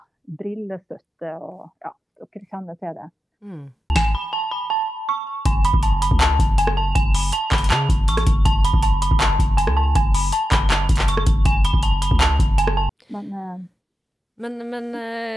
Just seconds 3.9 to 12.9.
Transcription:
3.96 synth bell G#5, kick, snare
4.15 synth bell B5
4.33 synth bell A5
4.51 synth bell B5
4.70 synth bell A5
5.09 synth bell C#6
5.45 808-style bass F#1, synth bell G#5, kick, closed hi-hat
5.65 synth bell B5, closed hi-hat
5.74 808-style bass F#1, kick
5.83 synth bell A5, closed hi-hat
6.02 synth bell B5, closed hi-hat
6.11 808-style bass C#2, kick
6.20 synth bell A5, clap, closed hi-hat
6.39 808-style bass F#1, kick, closed hi-hat
6.58 synth bell G#5, closed hi-hat
6.67 cross-stick
6.77 synth bell A5
6.95 808-style bass F#1, synth bell G#5, kick, closed hi-hat
7.14 synth bell B5, open hi-hat
7.32 synth bell A5, closed hi-hat
7.51 808-style bass F#1, synth bell B5, kick, clap, closed hi-hat
7.58 closed hi-hat
7.64 closed hi-hat
7.70 808-style bass C#3, synth bell A5, clap, closed hi-hat
7.89 808-style bass F#1, kick, closed hi-hat
8.08 808-style bass A1, synth bell C#6, closed hi-hat
8.17 cross-stick, closed hi-hat
8.27 808-style bass F#1, kick, closed hi-hat
8.45 808-style bass F#1, synth bell A5, kick, closed hi-hat
8.65 synth bell B5, closed hi-hat
8.74 808-style bass F#1, kick
8.82 synth bell A5, closed hi-hat
9.02 synth bell B5, closed hi-hat
9.11 808-style bass F#1, kick
9.20 synth bell A5, clap, closed hi-hat
9.39 808-style bass F#1, kick, closed hi-hat
9.57 synth bell G#5, closed hi-hat
9.67 808-style bass C#2, cross-stick
9.77 synth bell A5
9.95 808-style bass F#1, synth bell G#5, kick, closed hi-hat
10.14 synth bell B5, open hi-hat
10.32 synth bell A5, closed hi-hat
10.51 808-style bass F#1, synth bell B5, kick, clap, closed hi-hat
10.70 synth bell A5, clap, closed hi-hat
10.89 808-style bass F#1, kick, closed hi-hat
10.96 clap, closed hi-hat
11.02 closed hi-hat
11.08 synth bell C#6, closed hi-hat
11.17 cross-stick
11.27 808-style bass F#1, kick, closed hi-hat
11.45 808-style bass F#1, synth bell G#5, kick, closed hi-hat
11.65 synth bell B5, closed hi-hat
11.74 808-style bass F#1, kick
11.83 synth bell A5, closed hi-hat
12.02 synth bell B5, closed hi-hat
12.11 808-style bass C#2, kick
12.20 synth bell A5, clap, closed hi-hat
12.39 808-style bass F#1, kick, closed hi-hat
12.58 synth bell G#5, closed hi-hat
12.67 cross-stick
12.77 synth bell A5

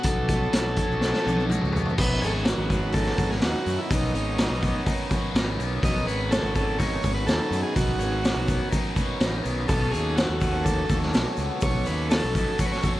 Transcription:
Already playing: harmonium F#3 C#4 A4, overdriven electric guitar F#4 A4
0.03 fingered electric bass B1, overdriven electric guitar B3, transistor combo organ A4, kick, closed hi-hat, shaker
0.28 overdriven electric guitar B3, kick, closed hi-hat, shaker
0.42 shaker
0.53 fingered electric bass B1, overdriven electric guitar F#4, snare, closed hi-hat, shaker
0.67 shaker
0.76 overdriven electric guitar C#5, kick, closed hi-hat, shaker
0.91 fingered electric bass B1, shaker
1.01 overdriven electric guitar A4, snare, shaker
1.13 snare, shaker
1.25 fingered electric bass B1, overdriven electric guitar B3, high tom, shaker
1.36 high tom, shaker
1.50 overdriven electric guitar F#4, mid tom, shaker
1.61 fingered electric bass C#2, mid tom, shaker
1.72 overdriven electric guitar B3, floor tom
1.76 shaker
1.85 floor tom, shaker
1.98 fingered electric bass B1, harmonium D#3 C#4 B4, overdriven electric guitar B3, transistor combo organ B4, kick, crash, shaker
2.22 fingered electric bass G#1, transistor combo organ G#4, overdriven electric guitar C#5, open hi-hat, shaker
2.26 transistor combo organ A4
2.33 transistor combo organ G#4
2.44 transistor combo organ F#4, overdriven electric guitar F#4, snare, open hi-hat, shaker
2.58 fingered electric bass G#1
2.70 overdriven electric guitar B3, transistor combo organ F#4, kick, open hi-hat, shaker
2.92 overdriven electric guitar D#4, transistor combo organ A4, kick, open hi-hat, shaker
3.06 snare
3.17 fingered electric bass G#1, overdriven electric guitar F#4, kick, open hi-hat, shaker
3.30 transistor combo organ G#4, snare
3.41 fingered electric bass D#2, overdriven electric guitar D#4, transistor combo organ F#4, snare, open hi-hat, shaker
3.66 fingered electric bass F#2, overdriven electric guitar B3, open hi-hat, shaker
3.78 transistor combo organ E4
3.90 fingered electric bass B1, overdriven electric guitar B3, transistor combo organ D#4, kick, open hi-hat, shaker
4.14 fingered electric bass G#1, overdriven electric guitar C#5, open hi-hat, shaker
4.38 overdriven electric guitar F#4, snare, open hi-hat, shaker
4.50 fingered electric bass B1
4.62 overdriven electric guitar B3, kick, open hi-hat, shaker
4.86 overdriven electric guitar D#4, kick, open hi-hat, shaker
5.10 overdriven electric guitar F#4, kick, open hi-hat, shaker
5.34 fingered electric bass G#1, overdriven electric guitar D#4, snare, open hi-hat, shaker
5.58 fingered electric bass B1, overdriven electric guitar B3, open hi-hat, shaker
5.82 fingered electric bass B1, overdriven electric guitar B3, transistor combo organ D#5, kick, open hi-hat, shaker
6.07 fingered electric bass G#1, transistor combo organ B4, overdriven electric guitar C#5, open hi-hat, shaker
6.30 overdriven electric guitar F#4, transistor combo organ A4, snare, open hi-hat, shaker
6.43 fingered electric bass G#1
6.54 overdriven electric guitar B3, transistor combo organ A4, kick, open hi-hat, shaker
6.78 overdriven electric guitar D#4, transistor combo organ C#5, kick, open hi-hat, shaker
7.02 fingered electric bass G#1, overdriven electric guitar F#4, kick, open hi-hat, shaker
7.14 transistor combo organ B4
7.26 fingered electric bass D#2, overdriven electric guitar D#4, transistor combo organ A4, snare, open hi-hat, shaker
7.51 fingered electric bass F#2, overdriven electric guitar B3, open hi-hat, shaker
7.63 transistor combo organ G#4
7.76 fingered electric bass B1, overdriven electric guitar B3, transistor combo organ F#4, kick, open hi-hat, shaker
8.00 fingered electric bass G#1, overdriven electric guitar C#5, open hi-hat, shaker
8.23 overdriven electric guitar F#4, snare, open hi-hat, shaker
8.36 fingered electric bass B1
8.48 overdriven electric guitar B3, kick, open hi-hat, shaker
8.71 overdriven electric guitar D#4, kick, open hi-hat, shaker
8.96 overdriven electric guitar F#4, kick, open hi-hat, shaker
9.20 fingered electric bass A1, overdriven electric guitar D#4, snare, open hi-hat, shaker
9.43 fingered electric bass B1, overdriven electric guitar B3, open hi-hat, shaker
9.67 fingered electric bass B1, harmonium F#3 A4, overdriven electric guitar B3, transistor combo organ A4, kick, open hi-hat, shaker
9.91 fingered electric bass D#2, transistor combo organ G#4, overdriven electric guitar C#5, open hi-hat, shaker
10.16 transistor combo organ F#4, overdriven electric guitar A4, snare, open hi-hat, shaker
10.29 fingered electric bass D#2
10.38 overdriven electric guitar B3, transistor combo organ F#4, kick, open hi-hat, shaker
10.64 overdriven electric guitar F#4, transistor combo organ A4, kick, open hi-hat, shaker
10.89 fingered electric bass D#2, overdriven electric guitar A4, kick, open hi-hat, shaker
11.03 snare
11.14 fingered electric bass B1, overdriven electric guitar F#4, snare, open hi-hat, shaker
11.37 fingered electric bass C#2, overdriven electric guitar B3, open hi-hat, shaker
11.61 fingered electric bass B1, overdriven electric guitar B3, transistor combo organ C#5, kick, open hi-hat, shaker
11.85 fingered electric bass D#2, transistor combo organ B4, overdriven electric guitar C#5, open hi-hat, shaker
12.10 overdriven electric guitar A4, transistor combo organ A4, snare, open hi-hat, shaker
12.24 fingered electric bass B1
12.33 overdriven electric guitar B3, transistor combo organ A4, kick, open hi-hat, shaker
12.59 overdriven electric guitar F#4, transistor combo organ C#5, kick, open hi-hat, shaker
12.65 transistor combo organ B4
12.72 transistor combo organ C#5, snare
12.82 overdriven electric guitar A4, kick, open hi-hat, shaker

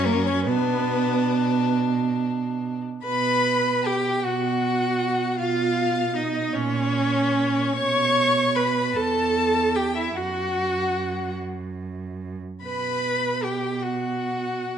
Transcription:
Already playing: cello F#2, violin C#4
0.06 viola A#3, violin A#4
0.26 viola C#4, violin C#5
0.46 cello B2, viola B3, violin D4 B4
3.04 cello B2, viola B4, violin B5
3.85 viola G4, violin G5
4.23 cello B2, viola F#4, violin F#5
5.38 cello B2, viola F4, violin F5
6.16 viola D#4, violin D#5
6.53 cello A#2, viola C#4, violin C#5
7.75 cello B2, viola C#5, violin C#6
8.55 viola B4, violin B5
8.95 cello E2, viola A4, violin A5
9.75 viola G4, violin G5
9.95 viola E4, violin E5
10.16 cello F#2, viola F#4, violin F#5
12.63 cello B2, viola B4, violin B5
13.43 viola G4, violin G5
13.82 viola F#4, violin F#5

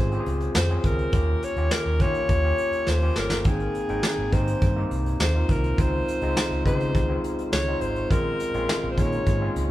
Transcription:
Already playing: fingered electric bass G#2, tine electric piano C4 C#4 F4 G4 G#4, alto saxophone C5
0.12 tine electric piano C4 C#4 F4 G4, closed hi-hat
0.19 tine electric piano G#4
0.26 fingered electric bass C#2, closed hi-hat
0.40 closed hi-hat
0.54 fingered electric bass F2, alto saxophone C5, snare, closed hi-hat
0.69 tine electric piano C4 C#4 F4 G#4, closed hi-hat
0.77 alto saxophone C5
0.84 fingered electric bass C#2, alto saxophone A#4, kick, closed hi-hat
0.98 closed hi-hat
1.12 fingered electric bass D#2, tine electric piano A#3 C#4 F4 G4, kick, closed hi-hat
1.42 alto saxophone C#5, closed hi-hat
1.56 fingered electric bass D#2, tine electric piano A#3 C#4 F4 G4, closed hi-hat
1.71 alto saxophone A#4, snare, closed hi-hat
1.86 fingered electric bass D#2, closed hi-hat
2.00 fingered electric bass D#3, tine electric piano A#3 C#4 F4 G4, alto saxophone C#5, kick, closed hi-hat
2.14 closed hi-hat
2.29 fingered electric bass D#2, kick, closed hi-hat
2.44 tine electric piano A#3 C#4 F4 G4
2.58 closed hi-hat
2.73 closed hi-hat
2.87 fingered electric bass D#2, alto saxophone C5, snare
3.02 tine electric piano A#3 C#4 F4 G4
3.16 fingered electric bass G1, alto saxophone A#4, snare
3.30 snare
3.41 fingered electric bass G#1, alto saxophone A#4, closed hi-hat
3.45 tine electric piano A#3 C4 D#4 G5, alto saxophone G#4, kick
3.60 closed hi-hat
3.75 closed hi-hat
3.89 fingered electric bass G#1, tine electric piano A#3 C4 D#4 G5, closed hi-hat
4.03 snare, closed hi-hat
4.18 fingered electric bass G#1
4.32 fingered electric bass G#2, tine electric piano A#3 C4 D#4 G4, alto saxophone C5, kick, closed hi-hat
4.47 closed hi-hat
4.61 fingered electric bass G2, kick, closed hi-hat
4.76 tine electric piano A#3 C4 D#4 G4
4.91 fingered electric bass C2, closed hi-hat
5.06 closed hi-hat
5.20 fingered electric bass D#2, alto saxophone C5, snare, closed hi-hat
5.35 tine electric piano A#3 C4 D#4 F4
5.49 fingered electric bass C2, alto saxophone A#4, kick, closed hi-hat
5.64 closed hi-hat
5.78 fingered electric bass C#2, tine electric piano G#3 C4 D#4 F4, alto saxophone C5, kick, closed hi-hat
6.08 closed hi-hat
6.21 fingered electric bass C#2, tine electric piano G#3 C4 D#4 F4, closed hi-hat
6.36 snare, closed hi-hat
6.51 fingered electric bass C#2, closed hi-hat
6.66 fingered electric bass C#3, tine electric piano G#3 C4 D#4 G4, alto saxophone C5, kick, closed hi-hat
6.80 closed hi-hat
6.94 fingered electric bass C#2, kick, closed hi-hat
7.09 tine electric piano G#3 C4 D#4 F4
7.24 closed hi-hat
7.39 closed hi-hat
7.52 fingered electric bass C#2, alto saxophone C#5, snare, closed hi-hat
7.68 tine electric piano G#3 C4 D#4 F4
7.81 fingered electric bass G#1, alto saxophone C5, closed hi-hat
7.96 closed hi-hat
8.10 fingered electric bass A#1, tine electric piano G#3 C4 C#4 F4, alto saxophone A#4, kick, closed hi-hat
8.40 closed hi-hat
8.54 fingered electric bass A#1, tine electric piano G#3 C4 C#4 F4, closed hi-hat
8.69 snare, closed hi-hat
8.84 fingered electric bass A#1
8.91 alto saxophone C5
8.97 fingered electric bass A#2, tine electric piano G#3 A#3 C#4 D#4, alto saxophone C#5, kick, closed hi-hat
9.12 closed hi-hat
9.26 fingered electric bass G#2, kick, closed hi-hat
9.41 tine electric piano G#3 C4 C#4 F4
9.56 fingered electric bass C#2, closed hi-hat

